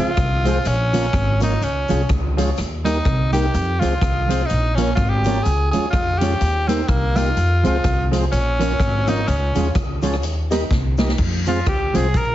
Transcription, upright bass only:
0.00 0.14 C#2 medium
0.17 0.58 C2 medium
0.65 1.06 A#1 medium
1.14 1.54 G#1 loud
1.61 1.85 C#2 medium
1.90 2.06 C2 medium
2.09 2.50 C#2 loud
2.58 2.99 D#2 loud
3.05 3.46 C2 medium
3.54 3.78 F2 loud
3.83 3.99 C#2 medium
4.02 4.42 C2 medium
4.51 4.91 A#1 medium
4.97 5.38 G#1 loud
5.46 5.69 C#2 loud
5.74 5.90 D#2 medium
5.93 6.34 F2 medium
6.41 6.82 D#2 loud
6.88 7.29 C2 medium
7.37 7.61 F2 loud
7.65 7.81 C#2 medium
7.84 8.25 C2 medium
8.32 8.73 A#1 loud
8.80 9.20 G#1 medium
9.28 9.52 C#2 loud
9.56 9.73 D#2 medium
9.75 10.23 C#2 medium
10.23 10.64 D#2 loud
10.71 11.12 C2 medium
11.19 11.59 F2 loud
11.67 11.91 C#2 medium
11.95 12.14 C2 medium
12.14 12.34 A#1 medium

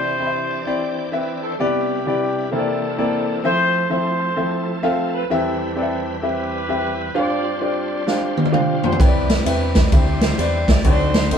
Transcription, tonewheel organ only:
0.00 1.55 E3 medium
0.00 1.55 C4 medium
0.00 1.55 D4 medium
0.00 1.55 D5 medium
0.50 0.65 A5 medium
0.65 1.09 G5 medium
1.12 1.40 E5 medium
1.43 1.58 C5 medium
1.58 2.50 C3 medium
1.58 2.50 G3 medium
1.58 2.50 D4 medium
1.58 1.66 D#4 medium
1.58 2.50 B4 medium
1.64 2.52 E4 medium
2.52 3.43 E3 medium
2.52 3.43 A#3 medium
2.52 3.42 C4 medium
2.52 3.43 D4 medium
2.52 3.43 A4 medium
3.43 5.25 F3 medium
3.43 5.25 A3 medium
3.43 5.25 C4 medium
3.43 3.51 G4 medium
3.49 5.28 A4 medium
5.30 7.11 E2 medium
5.30 7.12 G3 medium
5.30 7.12 C4 medium
5.30 7.12 E4 medium
5.30 5.37 A#4 medium
5.36 7.14 B4 medium
7.14 8.96 G3 medium
7.14 8.96 C4 medium
7.14 8.96 D4 medium
7.14 8.96 F4 medium
7.14 8.96 C5 medium
8.99 10.81 G3 medium
8.99 10.81 C4 medium
8.99 10.81 D4 medium
8.99 10.81 E4 medium
8.99 10.81 D5 medium
10.85 11.37 D3 medium
10.85 11.37 F#3 medium
10.85 11.37 C4 medium
10.85 11.37 D#4 medium
10.85 11.37 A4 medium

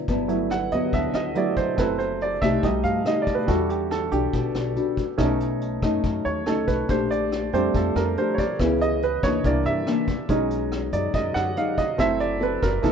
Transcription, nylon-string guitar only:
0.08 0.91 G2 medium
0.08 0.50 F#3 medium
0.08 0.51 B3 medium
0.08 0.51 E4 medium
0.73 1.33 F#3 medium
0.73 1.33 B3 medium
0.73 1.33 E4 medium
0.93 1.76 D3 medium
1.35 1.75 F#3 medium
1.35 1.75 B3 medium
1.35 1.75 E4 medium
1.78 2.41 F#3 medium
1.78 2.39 C4 medium
1.78 2.39 E4 medium
1.78 2.39 A4 medium
2.42 3.02 A3 medium
2.42 3.03 D#4 medium
2.42 3.03 G4 medium
2.63 3.46 B2 medium
3.05 3.45 A3 medium
3.05 3.45 D#4 medium
3.05 3.45 G4 medium
3.48 4.31 E3 medium
3.48 4.09 G3 medium
3.48 4.09 D4 medium
3.48 4.09 F#4 medium
4.11 4.72 G3 medium
4.11 4.72 D4 medium
4.11 4.73 F#4 medium
4.33 5.16 B2 medium
4.76 5.03 G3 medium
4.76 5.04 D4 medium
4.76 5.04 F#4 medium
5.19 6.02 B2 medium
5.19 5.79 A3 medium
5.19 5.79 C#4 medium
5.19 5.79 D#4 medium
5.83 6.43 A3 medium
5.83 6.43 C#4 medium
5.83 6.43 D#4 medium
6.04 6.87 F#3 medium
6.47 6.86 A3 medium
6.47 6.86 C#4 medium
6.47 6.86 D#4 medium
6.89 7.72 A#2 medium
6.89 7.49 A3 medium
6.89 7.49 D4 medium
6.89 7.50 G4 medium
7.54 8.14 A3 medium
7.54 8.14 D4 medium
7.54 8.14 G4 medium
7.75 8.58 F3 medium
8.18 8.44 A3 medium
8.18 8.45 D4 medium
8.18 8.45 G4 medium
8.60 9.43 C#3 medium
8.60 9.02 B3 medium
8.60 9.02 E4 medium
8.60 9.02 G#4 medium
9.24 9.83 E3 medium
9.24 9.83 A#3 medium
9.24 9.84 D4 medium
9.45 10.27 C3 medium
9.86 10.14 E3 medium
9.86 10.14 A#3 medium
9.86 10.14 D4 medium
10.29 11.12 B2 medium
10.29 10.89 F#3 medium
10.29 10.89 G#3 medium
10.29 10.90 D#4 medium
10.92 11.53 F#3 medium
10.92 11.53 G#3 medium
10.92 11.53 D#4 medium
11.14 11.97 F#2 medium
11.56 11.84 F#3 medium
11.56 11.84 G#3 medium
11.56 11.84 D#4 medium
11.98 12.81 F#3 medium
11.98 12.38 C4 medium
11.98 12.38 E4 medium
11.98 12.38 A4 medium
12.40 12.69 C4 medium
12.40 12.69 E4 medium
12.40 12.70 A4 medium
12.83 12.92 F3 medium
12.83 12.92 B3 medium
12.83 12.92 D#4 medium
12.83 12.92 A4 medium

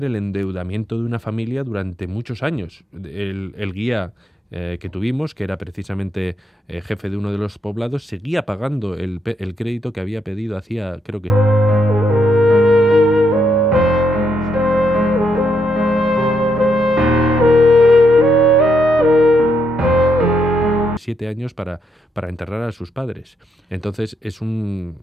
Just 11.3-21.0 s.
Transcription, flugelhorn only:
11.30 11.92 C5 medium
11.91 12.04 G#4 medium
12.03 12.12 C5 medium
12.10 13.34 A#4 loud
13.33 13.72 C#5 loud
13.74 14.23 C5 loud
14.55 15.18 C5 loud
15.17 15.40 G#4 medium
15.38 16.58 C5 loud
16.59 17.43 C5 loud
17.41 18.23 A#4 loud
18.22 18.62 C#5 loud
18.61 19.04 D#5 loud
19.02 19.55 A#4 loud
19.83 20.25 C5 loud
20.24 20.97 G#4 loud

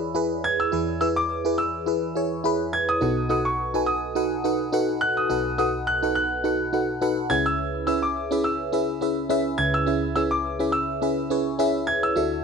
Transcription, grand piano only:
0.00 0.11 E6 medium
0.44 0.59 G#6 loud
0.60 0.99 E6 loud
1.01 1.06 E6 loud
1.16 1.59 D6 loud
1.58 2.40 E6 loud
2.73 2.89 G#6 loud
2.89 3.27 D#6 loud
3.30 3.46 D#6 medium
3.45 3.88 C#6 loud
3.86 4.68 D#6 loud
5.01 5.17 F#6 loud
5.17 5.57 D#6 medium
5.58 5.85 D#6 loud
5.87 5.93 F#6 loud
6.15 6.69 F#6 loud
7.30 7.46 G#6 loud
7.46 7.85 E6 loud
7.87 8.02 E6 medium
8.03 8.45 D6 medium
8.44 9.26 E6 medium
9.58 9.74 G#6 loud
9.74 10.14 E6 loud
10.16 10.21 E6 loud
10.31 10.74 D6 loud
10.72 11.54 E6 loud
11.87 12.03 G#6 loud
12.03 12.43 E6 loud

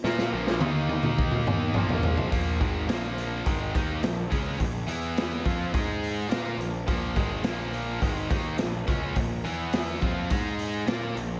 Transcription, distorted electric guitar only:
0.04 0.32 A#3 medium
0.04 0.32 F4 loud
0.04 0.32 A#4 medium
0.32 0.60 A#2 medium
0.32 0.60 F3 medium
0.32 0.60 A#3 medium
0.61 1.74 D#3 medium
0.61 1.74 A#3 loud
0.61 1.75 D#4 loud
1.76 2.30 A#2 medium
1.76 2.31 F3 loud
1.76 2.31 A#3 medium
2.32 2.59 A#2 medium
2.32 2.59 F3 medium
2.32 2.59 A#3 medium
2.60 2.87 G#2 medium
2.60 2.87 D#3 medium
2.60 2.87 G#3 medium
2.87 3.44 A#2 loud
2.87 3.44 F3 medium
2.87 3.44 A#3 loud
3.45 3.73 G#2 medium
3.45 3.72 D#3 medium
3.45 3.73 G#3 loud
3.73 4.01 D#3 medium
3.73 4.01 A#3 medium
3.73 4.02 D#4 medium
4.01 4.24 A#2 medium
4.01 4.25 F3 medium
4.30 4.58 C#3 medium
4.30 4.59 G#3 medium
4.30 4.59 C#4 medium
4.59 4.82 A#2 medium
4.59 4.82 F3 medium
4.88 5.44 E3 medium
4.88 5.44 B3 medium
4.88 5.45 E4 medium
5.44 5.72 F3 medium
5.44 5.73 C4 medium
5.44 5.73 F4 medium
5.74 6.29 G#3 medium
5.74 6.30 D#4 medium
5.74 6.30 G#4 loud
6.29 6.58 A#3 medium
6.29 6.58 F4 medium
6.29 6.58 A#4 medium
6.59 6.82 A#2 soft
6.59 6.82 F3 medium
6.87 7.15 A#2 medium
6.87 7.15 F3 medium
6.87 7.15 A#3 medium
7.15 7.43 G#2 medium
7.15 7.43 D#3 medium
7.15 7.44 G#3 loud
7.44 8.01 A#2 medium
7.44 8.01 F3 medium
7.44 8.01 A#3 loud
8.01 8.29 G#2 medium
8.01 8.29 D#3 loud
8.01 8.30 G#3 loud
8.30 8.58 D#3 medium
8.30 8.58 A#3 medium
8.30 8.58 D#4 medium
8.58 8.81 A#2 medium
8.58 8.82 F3 medium
8.87 9.15 C#3 medium
8.87 9.15 G#3 medium
8.87 9.15 C#4 medium
9.16 9.39 A#2 medium
9.16 9.39 F3 medium
9.44 10.01 E3 medium
9.44 10.01 B3 medium
9.44 10.01 E4 medium
10.01 10.29 F3 medium
10.01 10.29 C4 medium
10.01 10.29 F4 medium
10.30 10.86 G#3 medium
10.30 10.87 D#4 medium
10.30 10.87 G#4 medium
10.88 11.15 A#3 medium
10.88 11.15 F4 medium
10.88 11.15 A#4 medium
11.16 11.39 A#2 soft
11.16 11.39 F3 medium

